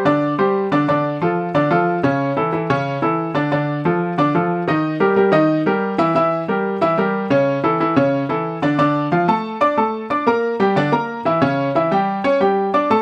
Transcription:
0.05 D3 D4 D5
0.38 G3 G4 C5
0.72 D3 D4 D5
0.88 D3 D4 D5
1.22 F3 F4 A4
1.54 D3 D4 D5
1.71 F3 F4 A4
2.03 C#3 C#4 C#5
2.37 E3 E4 A4
2.52 E3 E4 A4
2.70 C#3 C#4 C#5
3.02 E3 E4 A4
3.34 D3 D4 D5
3.52 D3 D4 D5
3.85 F3 F4 A4
4.18 D3 D4 D5
4.35 F3 F4 A4
4.68 D#3 D#4 D#5
5.00 G3 G4 A#4
5.16 G3 G4 A#4
5.32 D#3 D#4 D#5
5.66 G3 G4 A#4
5.98 E3 E4 E5
6.15 E3 E4 E5
6.48 G3 G4 A#4
6.81 E3 E4 E5
6.98 G3 G4 A#4
7.30 C#3 C#4 C#5
7.64 E3 E4 A4
7.80 E3 E4 A4
7.96 C#3 C#4 C#5
8.29 E3 E4 A4
8.62 D3 D4 D5
8.79 D3 D4 D5
9.12 F3 F4 F5
9.28 A3 A4 A5
9.61 D4 D5 D6
9.77 A3 A4 A5
10.10 D4 D5 D6
10.27 A#3 A#4 A#5
10.60 G3 G4 G5
10.76 D3 D4 D5
10.92 A#3 A#4 A#5
11.25 E3 E4 E5
11.41 C#3 C#4 C#5
11.75 E3 E4 E5
11.91 G3 G4 G5
12.24 C#4 C#5 C#6
12.40 G3 G4 G5
12.74 D4 D5 D6
12.90 A3 A4 A5

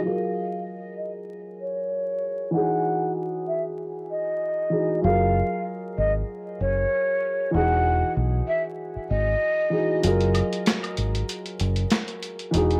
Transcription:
0.02 F#3 F4 G#4 F5
0.08 A#4
0.97 D#5
1.61 C#5
2.51 E3 D#4 F#4 F#5
2.57 G#4
3.48 E5
4.11 D#5
4.70 E3 D#4 F#4 G#4
5.02 F#1 F#3 F4 G#4 F5
5.08 A#4
5.98 G#1 D#5
6.60 F#1 C#5
7.51 E1 E3 D#4 F#4 F#5
7.57 G#4
8.17 B1
8.48 E5
8.96 muted fingered electric bass stroke
9.10 G#1 D#5
9.70 E3 D#4 F#4 G#4
10.02 F#1 F#3 F4 G#4, closed hi-hat, shaker
10.08 A#4
10.21 closed hi-hat
10.34 closed hi-hat, high woodblock, shaker
10.53 closed hi-hat
10.66 snare, clap, closed hi-hat, shaker
10.83 closed hi-hat, high woodblock
10.97 G#1, closed hi-hat, shaker
11.15 closed hi-hat
11.29 closed hi-hat, shaker
11.46 closed hi-hat
11.60 F#1, closed hi-hat, shaker
11.76 closed hi-hat
11.90 snare, clap, closed hi-hat, shaker
12.08 closed hi-hat
12.23 closed hi-hat, shaker
12.39 closed hi-hat
12.51 E1 E3 D#4 F#4, closed hi-hat, shaker
12.57 G#4
12.71 closed hi-hat

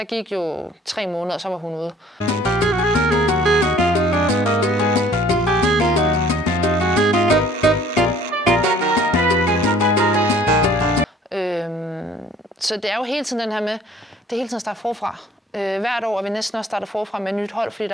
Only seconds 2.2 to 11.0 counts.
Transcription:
Already playing: G#2
2.28 B3 B4 B5, cowbell, high conga, short guiro, maracas
2.45 A#1 F4 G4 F5 F6, cowbell, high conga, short guiro, maracas
2.61 G#4, cowbell, high conga, low conga, long guiro, claves, maracas
2.72 F#4
2.78 G#4 G#5 G#6, high conga, maracas
2.84 G#4
2.95 D#2 A#4, cowbell, high conga, short guiro, maracas
3.11 A#3 G#4 A#4 A#5, cowbell, high conga, short guiro, claves, maracas
3.28 F#3 F#4 F#5, cowbell, high conga, long guiro, maracas
3.45 G#4, high conga, maracas
3.62 D#4 F#4 D#5 D#6, cowbell, high conga, short guiro, claves, maracas
3.78 F2 F3 F4 F5, high conga, short guiro, maracas
3.95 D#4, cowbell, high conga, long guiro, maracas
4.12 G#3 D4 G#4 G#5, high conga, claves, maracas
4.29 G#2 B3, cowbell, high conga, short guiro, maracas
4.45 A#3 D#4 D#5 D#6, cowbell, short guiro, maracas
4.62 B3, cowbell, high conga, long guiro, claves, maracas
4.79 G#3 G#4 G#5, cowbell, high conga, maracas
4.96 B3 B4 B5, cowbell, high conga, short guiro, maracas
5.12 A#1 F4 F5 F6, cowbell, high conga, short guiro, maracas
5.29 F4, cowbell, high conga, low conga, long guiro, claves, maracas
5.46 G4 G#4 G#5 G#6, high conga, maracas
5.62 D#2 G#4, cowbell, high conga, short guiro, maracas
5.79 A#3 F4 A#4 A#5, cowbell, high conga, short guiro, claves, maracas
5.96 F#3 D#4 F#4 F#5, cowbell, long guiro, maracas
6.13 high conga, maracas
6.30 D#4 D#5 D#6, cowbell, high conga, short guiro, claves, maracas
6.46 F2 F3 F4 F5, high conga, short guiro, maracas
6.63 D#4, cowbell, high conga, long guiro, maracas
6.80 G#3 F#4 G#4 G#5, high conga, claves, maracas
6.96 G#2 G#4, cowbell, high conga, short guiro, maracas
7.13 D#4 F4 D#5 D#6, cowbell, high conga, short guiro, maracas
7.30 G#1 D#4 A#4 B4 D#5, cowbell, high conga, long guiro, claves, maracas
7.63 G#1 D#4 A#4 B4 D#5, cowbell, high conga, long guiro, claves, maracas
7.97 A#1 F4 G#4 A#4 D5, cowbell, high conga, long guiro, claves, maracas
8.31 D5 D6
8.46 A#1 F4 G#4 A#4 D5 A#5, cowbell, high conga, long guiro, claves, maracas
8.63 F#3 F#4 A#4 F#5 A#5, cowbell, high conga, long guiro, maracas
8.80 D#3 A#4 A#5, high conga, maracas
8.97 A#3 A#4 D#5, cowbell, high conga, short guiro, claves, maracas
9.13 F2 F3 F4 B4 F5 B5, high conga, short guiro, maracas
9.30 cowbell, high conga, long guiro, maracas
9.46 F3 G#3 G#4 B4 G#5, high conga, claves, maracas
9.63 G#2 A#4 A#5, cowbell, high conga, short guiro, maracas
9.80 G#3 G#4 B4 G#5 B5, cowbell, short guiro, maracas
9.97 F3 G#3 G#4 A#4 G#5 A#5, cowbell, high conga, long guiro, claves, maracas
10.13 B3 G#4 B4 D#5 G#5, cowbell, high conga, maracas
10.30 cowbell, high conga, short guiro, maracas
10.46 A#1 D#3 G#3 G#4 G#5, cowbell, high conga, short guiro, maracas
10.63 D4 D5 F5, cowbell, high conga, low conga, long guiro, claves, maracas
10.80 D3 D4 D5 F5, high conga, low conga, maracas
10.97 D#2 D5 D6, cowbell, high conga, short guiro, maracas

